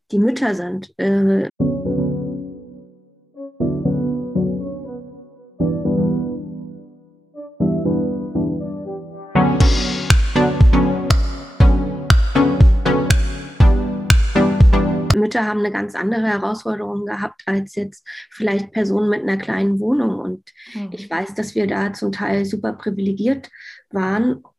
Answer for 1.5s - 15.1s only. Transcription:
1.60 1.80 D3 medium
1.60 1.80 F#3 medium
1.60 1.80 B3 medium
1.60 1.80 C#4 medium
1.60 1.82 C#4 medium
1.60 1.82 C#5 medium
1.85 1.95 D3 medium
1.85 1.95 F#3 medium
1.85 1.95 B3 medium
1.85 2.33 B3 medium
1.85 1.95 C#4 medium
1.85 2.32 B4 medium
1.97 2.78 D3 medium
1.97 2.78 F#3 medium
1.97 2.78 B3 medium
1.97 2.78 C#4 medium
3.36 3.47 C#4 medium
3.36 3.46 C#5 medium
3.60 3.80 D3 medium
3.60 3.80 F#3 medium
3.60 3.80 B3 medium
3.60 3.82 D4 medium
3.60 3.80 E4 medium
3.60 3.82 D5 medium
3.85 4.25 D3 medium
3.85 4.25 F#3 medium
3.85 4.25 B3 medium
3.85 4.33 B3 medium
3.85 4.25 C#4 medium
3.85 4.32 B4 medium
4.35 5.15 D3 medium
4.35 5.15 F#3 medium
4.35 5.15 B3 medium
4.35 5.15 C#4 medium
4.60 4.82 C#4 medium
4.60 4.82 C#5 medium
4.85 4.97 B3 medium
4.85 4.96 B4 medium
5.60 5.80 E3 medium
5.60 5.80 G3 medium
5.60 5.80 B3 medium
5.60 5.80 D4 medium
5.60 5.82 D4 medium
5.60 5.82 D5 loud
5.85 5.95 E3 medium
5.85 5.95 G3 medium
5.85 5.95 B3 medium
5.85 6.33 B3 medium
5.85 5.95 D4 medium
5.85 6.32 B4 medium
5.97 6.78 E3 medium
5.97 6.78 G3 medium
5.97 6.78 B3 medium
5.97 6.78 D4 medium
7.35 7.47 D4 medium
7.35 7.46 D5 medium
7.60 7.80 E3 medium
7.60 7.80 G3 medium
7.60 7.80 B3 medium
7.60 7.80 D4 medium
7.60 7.82 E4 medium
7.60 7.82 E5 medium
7.85 8.25 E3 medium
7.85 8.25 G3 medium
7.85 8.25 B3 medium
7.85 8.33 B3 medium
7.85 8.25 D4 medium
7.85 8.32 B4 medium
8.35 9.15 E3 medium
8.35 9.15 G3 medium
8.35 9.15 B3 medium
8.35 9.15 D4 medium
8.60 8.82 D4 medium
8.60 8.82 D5 medium
8.85 8.97 G3 medium
8.85 8.96 G4 medium
9.35 9.55 D3 loud
9.35 9.55 F#3 medium
9.35 9.55 B3 medium
9.35 9.55 C#4 loud
9.60 10.20 D3 medium
9.60 10.20 F#3 medium
9.60 10.20 B3 medium
9.60 10.21 C#4 loud
9.60 kick loud
9.60 crash medium
10.10 finger snap loud
10.10 kick loud
10.35 10.65 D3 medium
10.35 10.65 F#3 medium
10.35 10.66 B3 medium
10.35 10.66 D4 loud
10.61 kick loud
10.73 11.43 D3 medium
10.73 11.43 F#3 medium
10.73 11.43 B3 medium
10.73 11.43 C#4 loud
11.10 finger snap loud
11.10 kick loud
11.60 12.20 D3 medium
11.60 12.20 F#3 medium
11.60 12.20 B3 medium
11.60 12.21 C#4 loud
11.60 kick loud
12.10 finger snap loud
12.10 kick loud
12.35 12.75 D3 medium
12.35 12.75 F#3 medium
12.35 12.75 B3 medium
12.35 12.76 C#4 loud
12.61 kick loud
12.85 13.45 D3 medium
12.85 13.45 F#3 medium
12.85 13.46 B3 medium
12.85 13.46 C#4 loud
13.10 finger snap loud
13.10 kick loud
13.60 14.20 E3 medium
13.60 14.20 G3 medium
13.60 14.20 B3 medium
13.60 14.20 D4 loud
13.60 kick loud
14.10 finger snap loud
14.10 kick loud
14.35 14.65 E3 medium
14.35 14.65 G3 medium
14.35 14.65 B3 medium
14.35 14.66 D4 loud
14.61 kick loud
14.73 15.14 E3 medium
14.73 15.14 G3 medium
14.73 15.14 B3 medium
14.73 15.14 D4 loud
15.10 finger snap loud
15.10 kick loud

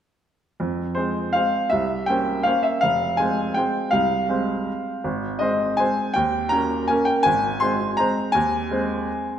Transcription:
0.60 0.95 F2 soft
0.95 1.31 G#3 soft
0.95 1.31 C4 soft
0.95 1.34 C5 medium
1.33 1.68 G#3 soft
1.33 1.68 C4 soft
1.33 1.69 C5 soft
1.33 1.71 F5 medium
1.70 2.07 C2 soft
1.70 2.07 E5 medium
2.06 2.42 A#3 soft
2.06 2.42 C#4 soft
2.06 2.43 C5 soft
2.06 2.44 G5 medium
2.43 2.79 A#3 soft
2.43 2.79 C#4 soft
2.43 2.79 C5 soft
2.43 2.63 F5 medium
2.63 2.82 E5 medium
2.81 3.18 F1 soft
2.81 3.18 F5 medium
3.17 3.53 G#3 soft
3.17 3.53 C4 soft
3.17 3.54 C5 soft
3.17 3.56 G#5 medium
3.54 3.90 G#3 soft
3.54 3.90 C4 soft
3.54 3.90 C5 soft
3.54 3.92 G5 medium
3.91 4.28 C2 soft
3.91 5.03 F5 medium
4.29 5.00 G#3 soft
4.29 5.00 C4 soft
4.29 5.01 C5 soft
5.04 5.40 G#1 soft
5.39 5.75 G#3 soft
5.39 5.75 C4 soft
5.39 5.76 C5 soft
5.39 5.78 D#5 medium
5.77 6.12 G#3 soft
5.77 6.12 C4 soft
5.77 6.12 C5 soft
5.77 6.15 G#5 medium
6.14 6.51 D#2 soft
6.14 6.51 G5 medium
6.49 6.85 A#3 soft
6.49 6.85 C#4 soft
6.49 6.86 A#4 soft
6.49 6.88 A#5 medium
6.88 7.22 A#3 soft
6.88 7.22 C#4 soft
6.88 7.22 A#4 soft
6.88 7.07 G#5 medium
7.05 7.24 G5 medium
7.23 7.60 G#1 soft
7.23 7.60 G#5 medium
7.60 7.95 G#3 soft
7.60 7.95 C4 soft
7.60 7.96 C5 soft
7.60 7.98 C6 medium
7.97 8.32 G#3 soft
7.97 8.32 C4 soft
7.97 8.32 C5 soft
7.97 8.34 A#5 medium
8.32 8.69 D#2 medium
8.32 9.39 G#5 medium
8.71 9.39 G#3 soft
8.71 9.39 C4 soft
8.71 9.39 C5 soft

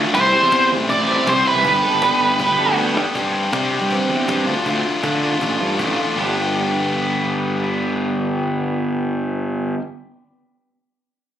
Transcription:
0.00 0.13 D3 medium
0.00 0.15 A3 medium
0.00 0.14 D4 medium
0.00 0.13 F4 medium
0.14 0.31 C2 loud
0.14 0.52 C3 medium
0.14 0.51 E3 medium
0.14 0.36 G3 loud
0.14 0.34 C4 loud
0.14 0.32 E4 medium
0.14 0.67 C5 loud
0.14 cajon bass loud
0.32 0.50 E3 medium
0.32 0.53 G3 medium
0.32 0.53 C4 medium
0.32 0.54 E4 medium
0.32 0.51 G4 loud
0.32 cajon slap soft
0.42 0.72 E2 medium
0.52 0.88 E3 medium
0.52 0.90 G3 medium
0.52 0.90 C4 medium
0.52 0.90 E4 loud
0.52 0.77 G4 medium
0.52 cajon bass loud
0.52 cajon slap loud
0.70 0.95 A1 medium
0.89 1.26 C3 loud
0.89 1.25 E3 loud
0.89 1.10 G3 loud
0.89 1.08 C4 loud
0.89 1.06 E4 loud
0.89 1.28 D5 loud
0.89 cajon bass loud
0.99 1.15 A1 loud
1.07 1.25 E3 medium
1.07 1.27 G3 medium
1.07 1.27 C4 medium
1.07 1.28 E4 medium
1.07 1.27 G4 loud
1.26 1.43 C2 loud
1.26 1.63 E3 medium
1.26 1.47 G3 medium
1.26 1.45 C4 medium
1.26 1.44 E4 medium
1.26 1.52 G4 medium
1.26 1.47 C5 loud
1.26 cajon bass loud
1.26 cajon slap loud
1.45 1.65 G3 medium
1.45 1.64 C4 medium
1.45 1.63 E4 medium
1.45 2.74 B4 medium
1.45 cajon slap soft
1.55 1.63 C2 loud
1.63 1.81 G1 loud
1.63 2.01 G2 medium
1.63 2.02 D3 medium
1.63 1.84 G3 loud
1.63 1.83 B3 loud
1.63 1.82 D4 medium
1.63 1.81 G4 loud
1.63 cajon bass loud
1.82 2.00 G3 medium
1.82 2.01 B3 medium
1.82 2.02 D4 medium
1.82 2.03 G4 medium
1.82 2.02 A4 medium
1.82 cajon slap soft
1.93 2.09 G1 medium
2.01 2.39 G3 medium
2.01 2.39 B3 medium
2.01 2.40 D4 medium
2.01 2.40 G4 medium
2.01 2.27 A4 medium
2.01 cajon bass loud
2.01 cajon slap loud
2.20 2.45 G1 medium
2.20 cajon slap soft
2.38 2.76 G2 medium
2.38 2.77 D3 medium
2.38 2.59 G3 loud
2.38 2.58 B3 loud
2.38 2.58 D4 loud
2.38 2.56 G4 loud
2.38 cajon bass loud
2.50 2.65 G1 loud
2.58 2.75 G3 medium
2.58 2.76 B3 medium
2.58 2.77 D4 medium
2.58 2.78 G4 medium
2.58 2.77 A4 loud
2.68 2.97 D2 loud
2.76 2.97 G3 medium
2.76 2.96 B3 loud
2.76 2.95 D4 medium
2.76 2.94 G4 medium
2.76 3.02 A4 medium
2.95 3.04 G2 medium
2.95 3.13 G3 medium
2.95 3.14 B3 medium
2.95 3.14 D4 medium
2.95 3.13 G4 medium
2.95 cajon slap soft
3.13 3.70 G2 medium
3.13 3.47 G2 medium
3.13 3.71 D3 medium
3.13 3.50 G3 medium
3.13 3.51 C4 medium
3.13 3.52 D4 medium
3.13 3.52 G4 medium
3.13 cajon bass loud
3.51 3.77 C3 loud
3.51 3.72 G3 medium
3.51 3.71 C4 medium
3.51 3.71 D4 medium
3.51 3.69 G4 medium
3.51 cajon bass loud
3.51 cajon slap loud
3.70 3.90 G3 medium
3.70 3.90 C4 medium
3.70 3.91 D4 medium
3.70 3.91 G4 medium
3.70 cajon slap soft
3.81 3.97 G2 medium
3.90 4.45 G2 medium
3.90 4.46 D3 medium
3.90 4.26 G3 medium
3.90 4.27 C4 medium
3.90 4.29 D4 loud
3.90 4.29 G4 medium
3.90 cajon bass medium
4.09 4.25 E2 medium
4.09 4.47 G4 medium
4.09 cajon slap soft
4.27 4.44 G2 medium
4.27 4.45 G3 medium
4.27 4.46 C4 medium
4.27 4.47 D4 medium
4.27 4.46 G4 medium
4.27 cajon bass loud
4.27 cajon slap loud
4.46 4.55 D2 medium
4.46 4.64 D3 medium
4.46 4.65 A3 medium
4.46 4.66 D4 medium
4.46 4.67 F4 medium
4.65 4.82 D2 medium
4.65 5.01 D3 medium
4.65 5.03 A3 medium
4.65 5.03 D4 medium
4.65 5.04 F4 loud
4.65 cajon bass loud
4.85 cajon slap soft
5.03 5.39 D3 medium
5.03 5.34 D3 medium
5.03 5.23 A3 medium
5.03 5.22 D4 medium
5.03 5.20 F4 medium
5.03 cajon bass loud
5.21 5.97 D3 medium
5.21 5.41 A3 medium
5.21 5.41 D4 medium
5.21 5.42 F4 medium
5.32 5.56 A1 medium
5.41 5.77 D3 medium
5.41 5.78 A3 medium
5.41 5.79 D4 medium
5.41 5.80 F4 medium
5.41 cajon bass loud
5.60 5.77 G2 medium
5.60 6.18 F4 medium
5.78 5.96 A1 medium
5.78 6.16 D3 medium
5.78 5.98 A3 medium
5.78 5.97 D4 medium
5.78 5.95 F4 medium
5.78 cajon bass loud
5.96 6.16 D3 medium
5.96 6.17 A3 soft
5.96 6.16 D4 medium
5.96 6.15 F4 medium
5.96 cajon slap soft
6.16 9.74 G1 medium
6.16 9.78 G2 medium
6.16 9.79 D3 medium
6.16 9.80 G3 medium
6.16 9.80 B3 medium
6.16 9.81 D4 medium
6.16 9.82 G4 medium

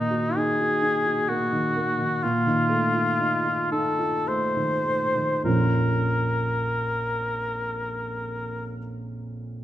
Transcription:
0.00 2.19 A#2 soft
0.00 1.53 D#3 soft
0.00 0.26 A#3 soft
0.00 0.38 D#4 medium
0.11 0.50 F#4 soft
0.36 0.74 D#4 soft
0.36 1.30 G#4 medium
0.60 0.97 F#4 soft
0.82 1.19 D#4 soft
1.06 1.43 F#4 soft
1.28 1.66 A#3 soft
1.28 2.25 F#4 soft
1.53 1.90 D#3 soft
1.76 2.13 A#3 soft
1.98 2.22 D#3 soft
2.23 5.42 A#2 soft
2.23 3.71 F4 medium
2.47 2.84 D#3 soft
2.69 3.08 A3 soft
2.94 3.34 F4 soft
3.20 3.61 D#4 soft
3.45 3.88 F4 soft
3.72 4.16 D#4 soft
3.72 4.29 A4 medium
3.99 4.44 F4 soft
4.27 4.74 A3 soft
4.27 5.44 C5 medium
4.56 5.05 D#3 soft
4.85 5.33 A3 soft
5.15 5.45 D#3 soft
5.44 8.78 A#1 soft
5.44 8.78 F2 soft
5.44 8.79 F3 soft
5.44 8.79 A#3 soft
5.44 8.79 C#4 soft
5.44 8.80 F4 soft
5.44 8.79 A#4 soft

